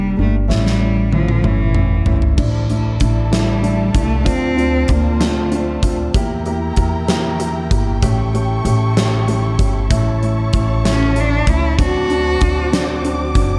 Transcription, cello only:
Already playing: G3
0.21 A3
0.52 G3
1.15 F3
1.47 E3
3.33 G3
3.96 A3
4.27 C4
4.91 A#3
5.23 A3
10.89 C#4
11.20 D4
11.49 E4
11.80 F#4

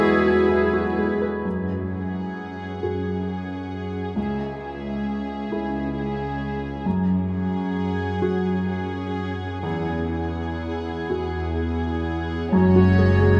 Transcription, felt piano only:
Already playing: E2 F#4 A4 B4
0.00 G#4
0.26 F#4
0.49 E4
0.73 F#4
0.98 G#3
1.21 B4
1.45 F#2
2.83 F#4 G#4
4.16 C#2
5.52 E4 G#4
6.86 F#2
8.22 F#4 G#4
9.63 E2
11.10 F#4 G#4
12.52 F#2
12.76 F#4
12.98 G#4
13.21 G#3

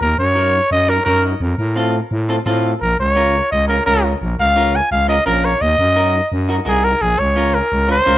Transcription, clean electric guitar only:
0.35 D#4 F#4 A#4
0.88 D#4 F#4 A#4
1.06 D#4 F#4 A#4
1.76 C4 F4 A4
2.29 C4 F4 A4
2.46 C4 F4 A4
3.16 C#4 F4 A#4
3.69 C#4 F4 A#4
3.86 C#4 F4 A#4
4.56 C#4 F4 A#4
5.08 C#4 F4 A#4
5.26 C#4 F4 A#4
5.96 D#4 F#4 A#4
6.49 D#4 F#4 A#4
6.65 D#4 F#4 A#4
7.36 C#4 F4 A#4
7.88 C#4 F4 A#4
8.06 C#4 F4 A#4

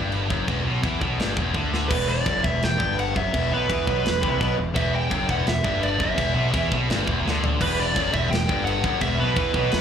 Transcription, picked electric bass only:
Already playing: G1
0.31 F#1
0.49 E1
0.65 B1
0.83 E2
1.01 B1
1.19 G1
1.37 E1
1.55 D2
1.90 E1
2.26 F#1
2.44 E1
2.63 E1
2.80 G1
3.16 F#1
3.34 E1
3.51 B1
3.70 E2
3.87 B1
4.05 E1
4.23 C2
4.41 B1
4.58 E1
4.76 E1
5.11 F#1
5.29 E1
5.45 E1
5.64 G1
6.00 F#1
6.18 E1
6.34 B1
6.54 E2
6.71 B1
6.89 G1
7.07 E1
7.24 D2
7.61 E1
7.96 F#1
8.14 E1
8.30 E1
8.49 G1
8.84 F#1
9.02 E1
9.19 B1
9.36 E2
9.53 B1
9.72 E1

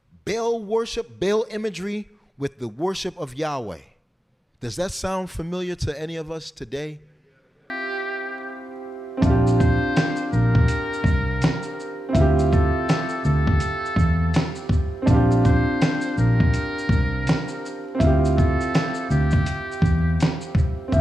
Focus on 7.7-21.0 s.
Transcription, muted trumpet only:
Already playing: G4
9.59 C5
10.34 A#4
12.53 A4
13.26 A4
15.45 C5
16.19 A#4
18.38 A4
19.11 G4
20.94 G4

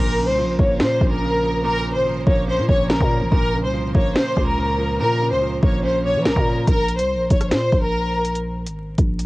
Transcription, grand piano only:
Already playing: A#2
0.17 C#3
0.38 F3
0.59 A#3
0.80 C#4
1.01 A#2
1.22 C#3
1.43 F3
1.64 A#2
1.85 C#3
2.06 F3
2.27 A#3
2.48 C#4
2.69 A#2
2.89 C#3
3.11 F3
3.32 A#2
3.53 C#3
3.74 F3
3.95 A#3
4.16 C#4
4.36 A#2
4.58 C#3
4.78 F3
5.00 A#2
5.21 C#3
5.42 F3
5.63 A#3
5.83 C#4
6.04 A#2
6.26 C#3
6.46 F3

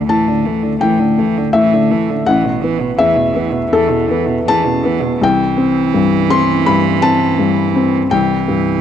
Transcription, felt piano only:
Already playing: D2 A3
0.09 A2 A5
0.46 A3
0.81 A2 G5
1.18 A3
1.53 A2 E5
1.92 A3
2.26 A1 F#5
2.64 B3
2.98 E2 E5
3.36 B3
3.73 E2 A4
4.11 B3
4.48 E2 A5
4.85 B3
5.21 C2 G5
5.57 C4
5.94 G2
6.30 C4 C6
6.66 G2 B5
7.02 C4 A5
7.39 G2
7.76 C4
8.11 C2 G5
8.48 G2

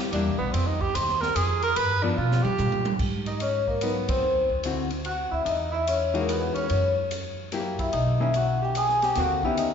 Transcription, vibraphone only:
3.29 D#5
3.43 C#5
3.71 A#4
3.84 B4
4.11 C5
5.06 F#5
5.34 E5
5.48 D#5
5.74 E5
5.90 C#5
6.17 A#4
6.32 B4
6.58 C#5
7.81 E5
7.94 D#5
8.22 E5
8.38 F#5
8.65 G5
8.78 G#5
9.03 G5
9.17 F#5
9.45 E5
9.58 D#5

